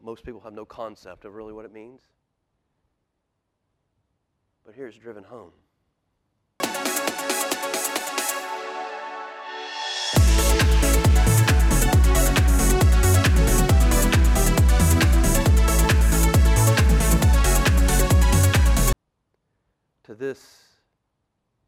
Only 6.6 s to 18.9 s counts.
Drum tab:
CC |----------------|----------------|x---------------|----------------|
RD |----------------|----------------|----------------|----------------|
HH |xxoxxxoxxxoxoxox|----------------|xxoxxxoxxxoxxxox|xxoxxooxxxoxxxox|
SH |xx-xxx-xxx-xxx-x|----------------|xx-xxx-xxx-xxx-x|xx-xxx-xxx-xxx-x|
CP |----------------|----------------|----x-------x---|----x-------x---|
SD |o-o-o-o-o-o-o-o-|----------------|----------------|----------------|
T2 |----------o---o-|----------------|----------o---o-|-------------o-o|
BD |o---o---o---o---|----------------|o---o---o---o---|o---o---o---o---|

CC |----------------|----------------|----------------|
RD |----------------|----------------|x-x-x-x-x-x-x-x-|
HH |xxoxxxoxxxoxxxox|xxoxxooxxxoxxxox|xxoxxxoxxxoxxxox|
SH |xx-xxx-xxx-xxx-x|xx-xxx-xxx-xxx-x|xx-xxx-xxx-xxx-x|
CP |----x-------x---|----x-------x---|----x-------x---|
SD |----------------|----------------|----------------|
T2 |----------o---o-|-------------o-o|----------o---o-|
BD |o---o---o---o---|o---o---o---o---|o---o---o---o---|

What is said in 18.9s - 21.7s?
to this